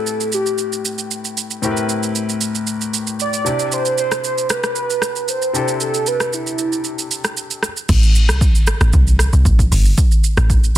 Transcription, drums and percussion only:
0.07 shaker medium
0.20 shaker soft
0.32 shaker medium
0.46 shaker soft
0.58 shaker medium
0.73 shaker medium
0.85 shaker medium
0.98 shaker medium
1.11 shaker medium
1.25 shaker medium
1.37 shaker medium
1.51 shaker medium
1.63 shaker medium
1.77 shaker medium
1.89 shaker medium
2.03 shaker medium
2.15 shaker medium
2.29 shaker medium
2.41 shaker medium
2.55 shaker medium
2.67 shaker medium
2.81 shaker medium
2.94 shaker medium
3.07 shaker medium
3.20 shaker medium
3.33 shaker medium
3.46 shaker medium
3.59 shaker medium
3.72 shaker medium
3.85 shaker medium
3.98 shaker medium
4.12 cross-stick medium
4.12 shaker medium
4.24 shaker medium
4.38 shaker medium
4.50 cross-stick loud
4.50 shaker medium
4.64 cross-stick medium
4.64 shaker soft
4.76 shaker medium
4.90 shaker medium
5.02 cross-stick medium
5.02 shaker medium
5.16 shaker medium
5.28 shaker medium
5.42 shaker medium
5.55 shaker loud
5.68 shaker medium
5.80 shaker medium
5.94 shaker medium
6.07 shaker medium
6.20 cross-stick medium
6.20 shaker medium
6.33 shaker medium
6.47 shaker soft
6.58 shaker medium
6.72 shaker soft
6.84 shaker medium
6.99 shaker medium
7.11 shaker medium
7.24 cross-stick medium
7.24 shaker medium
7.37 shaker medium
7.51 shaker medium
7.63 cross-stick medium
7.63 shaker medium
7.77 shaker medium
7.89 kick loud
7.89 crash loud
7.89 shaker medium
8.03 shaker medium
8.15 shaker medium
8.29 cross-stick medium
8.29 shaker medium
8.41 kick loud
8.41 shaker medium
8.55 shaker medium
8.67 cross-stick loud
8.67 shaker medium
8.81 cross-stick loud
8.81 shaker medium
8.93 kick loud
8.93 shaker medium
9.07 shaker medium
9.19 cross-stick loud
9.19 shaker medium
9.33 shaker medium
9.45 kick medium
9.45 shaker medium
9.59 kick medium
9.59 shaker medium
9.72 open hi-hat medium
9.72 shaker loud
9.85 shaker medium
9.98 kick loud
9.98 shaker medium
10.11 shaker medium
10.24 shaker medium
10.37 cross-stick medium
10.37 shaker medium
10.50 kick loud
10.50 shaker medium
10.64 shaker medium

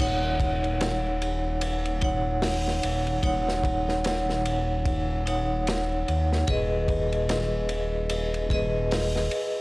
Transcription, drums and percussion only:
0.00 crash medium
0.40 kick medium
0.40 ride medium
0.64 ride soft
0.81 snare loud
0.81 ride medium
1.22 ride medium
1.61 ride medium
1.86 ride soft
2.01 kick medium
2.01 ride medium
2.42 snare loud
2.42 open hi-hat medium
2.68 snare soft
2.83 ride medium
3.07 ride soft
3.23 kick loud
3.23 ride medium
3.48 snare soft
3.63 kick medium
3.63 ride medium
3.89 snare soft
4.04 snare loud
4.04 ride medium
4.30 snare soft
4.45 ride medium
4.85 kick loud
4.85 ride medium
5.27 ride medium
5.67 snare loud
5.67 ride medium
6.08 ride medium
6.32 snare soft
6.48 kick loud
6.48 ride medium
6.88 kick medium
6.88 ride medium
7.12 ride soft
7.29 snare loud
7.29 ride medium
7.69 ride medium
8.09 ride medium
8.34 ride soft
8.50 kick medium
8.50 ride medium
8.91 snare loud
8.91 open hi-hat medium
9.16 snare soft
9.31 ride medium

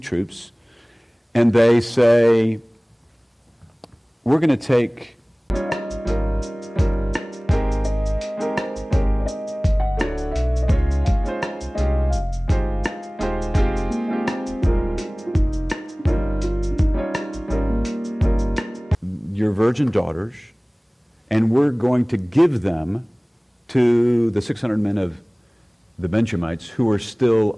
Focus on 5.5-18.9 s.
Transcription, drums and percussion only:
5.55 shaker soft
5.72 cross-stick loud
5.72 shaker medium
5.91 shaker medium
6.07 closed hi-hat medium
6.07 shaker soft
6.42 shaker medium
6.62 shaker soft
6.79 kick medium
6.79 closed hi-hat medium
6.79 shaker soft
7.14 cross-stick loud
7.14 shaker medium
7.33 shaker soft
7.49 kick loud
7.49 closed hi-hat medium
7.49 shaker soft
7.72 shaker soft
7.85 shaker medium
8.06 shaker soft
8.21 closed hi-hat medium
8.21 shaker soft
8.41 shaker soft
8.57 cross-stick loud
8.57 shaker medium
8.76 shaker medium
8.93 kick medium
8.93 closed hi-hat medium
8.93 shaker soft
9.28 shaker medium
9.47 shaker soft
9.64 kick medium
9.64 closed hi-hat medium
9.64 shaker soft
9.99 cross-stick loud
9.99 shaker medium
10.18 shaker soft
10.36 closed hi-hat medium
10.36 shaker soft
10.56 shaker soft
10.69 kick loud
10.69 shaker medium
10.91 shaker soft
11.06 kick medium
11.06 closed hi-hat medium
11.06 shaker medium
11.26 shaker soft
11.42 cross-stick loud
11.42 shaker medium
11.61 shaker medium
11.78 closed hi-hat medium
11.78 shaker soft
12.13 shaker medium
12.33 shaker soft
12.49 kick medium
12.49 closed hi-hat medium
12.49 shaker soft
12.84 cross-stick loud
12.84 shaker medium
13.03 shaker soft
13.21 closed hi-hat medium
13.21 shaker soft
13.42 shaker soft
13.55 kick loud
13.55 closed hi-hat medium
13.55 shaker medium
13.76 shaker soft
13.92 shaker medium
14.28 cross-stick loud
14.28 closed hi-hat medium
14.28 shaker medium
14.46 shaker medium
14.63 kick medium
14.63 shaker soft
14.98 closed hi-hat medium
14.98 shaker medium
15.18 shaker soft
15.35 kick medium
15.35 shaker soft
15.53 shaker soft
15.70 cross-stick loud
15.70 closed hi-hat medium
15.70 shaker medium
15.89 shaker soft
16.05 kick loud
16.05 shaker soft
16.42 closed hi-hat medium
16.42 shaker medium
16.63 shaker soft
16.78 kick loud
16.78 shaker soft
17.15 cross-stick loud
17.15 closed hi-hat medium
17.15 shaker medium
17.33 shaker medium
17.50 shaker soft
17.85 closed hi-hat medium
17.85 shaker medium
18.04 shaker soft
18.21 kick medium
18.21 shaker soft
18.39 shaker soft
18.56 cross-stick loud
18.56 closed hi-hat medium
18.56 shaker medium
18.75 shaker soft
18.91 kick loud

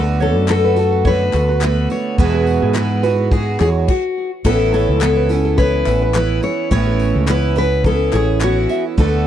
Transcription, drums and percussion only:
0.20 tambourine medium
0.48 clap medium
0.77 tambourine medium
1.05 kick loud
1.33 clap medium
1.33 tambourine medium
1.61 clap medium
1.90 tambourine medium
2.18 kick loud
2.47 tambourine medium
2.74 clap medium
2.74 clap loud
3.03 tambourine medium
3.31 kick loud
3.60 clap medium
3.60 tambourine medium
3.88 kick loud
3.88 crash medium
4.45 kick loud
4.45 crash medium
4.73 tambourine medium
5.01 clap medium
5.01 clap loud
5.30 tambourine medium
5.58 kick loud
5.86 clap medium
5.86 tambourine medium
6.14 clap medium
6.14 clap loud
6.43 tambourine medium
6.71 kick loud
6.99 tambourine medium
7.27 clap medium
7.27 clap loud
7.56 tambourine medium
7.84 kick loud
8.13 clap medium
8.13 tambourine medium
8.41 clap medium
8.41 clap loud
8.69 tambourine medium
8.98 kick loud

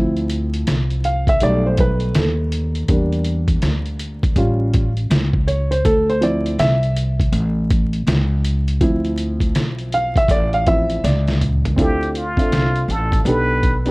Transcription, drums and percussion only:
0.17 closed hi-hat soft
0.30 closed hi-hat medium
0.54 closed hi-hat medium
0.67 snare medium
0.67 closed hi-hat medium
0.90 closed hi-hat soft
1.04 closed hi-hat medium
1.27 kick medium
1.27 closed hi-hat soft
1.40 closed hi-hat medium
1.77 kick loud
1.77 closed hi-hat medium
2.00 closed hi-hat soft
2.15 snare loud
2.15 closed hi-hat loud
2.52 closed hi-hat medium
2.75 closed hi-hat soft
2.88 kick loud
2.88 closed hi-hat medium
3.12 closed hi-hat soft
3.24 closed hi-hat medium
3.48 kick medium
3.48 closed hi-hat medium
3.62 snare medium
3.62 closed hi-hat medium
3.86 closed hi-hat soft
3.99 closed hi-hat medium
4.23 kick loud
4.23 closed hi-hat medium
4.36 kick medium
4.36 closed hi-hat medium
4.74 kick loud
4.74 closed hi-hat medium
4.97 closed hi-hat soft
5.11 snare loud
5.11 closed hi-hat loud
5.33 kick medium
5.48 closed hi-hat medium
5.72 closed hi-hat medium
5.85 kick loud
5.85 closed hi-hat medium
6.10 closed hi-hat soft
6.22 closed hi-hat medium
6.46 closed hi-hat medium
6.59 snare medium
6.59 closed hi-hat medium
6.83 closed hi-hat soft
6.97 closed hi-hat medium
7.20 kick medium
7.20 closed hi-hat medium
7.33 closed hi-hat medium
7.70 kick loud
7.70 closed hi-hat medium
7.93 closed hi-hat soft
8.07 snare loud
8.07 closed hi-hat loud
8.45 closed hi-hat medium
8.68 closed hi-hat medium
8.81 kick loud
8.81 closed hi-hat medium
9.05 closed hi-hat soft
9.18 closed hi-hat medium
9.40 kick medium
9.40 closed hi-hat medium
9.55 snare medium
9.55 closed hi-hat medium
9.78 closed hi-hat soft
9.92 closed hi-hat medium
10.16 kick loud
10.16 closed hi-hat soft
10.28 kick medium
10.28 closed hi-hat loud
10.53 closed hi-hat soft
10.67 kick loud
10.67 closed hi-hat medium
10.90 closed hi-hat soft
11.05 snare medium
11.05 closed hi-hat loud
11.28 snare medium
11.28 closed hi-hat soft
11.41 closed hi-hat medium
11.41 mid tom loud
11.65 closed hi-hat medium
11.65 floor tom medium
11.78 kick loud
11.78 closed hi-hat medium
12.03 closed hi-hat soft
12.15 closed hi-hat medium
12.37 kick medium
12.37 closed hi-hat soft
12.52 snare medium
12.52 closed hi-hat medium
12.76 closed hi-hat soft
12.90 closed hi-hat medium
13.12 kick medium
13.12 closed hi-hat soft
13.26 closed hi-hat medium
13.63 kick medium
13.63 closed hi-hat medium
13.86 closed hi-hat soft

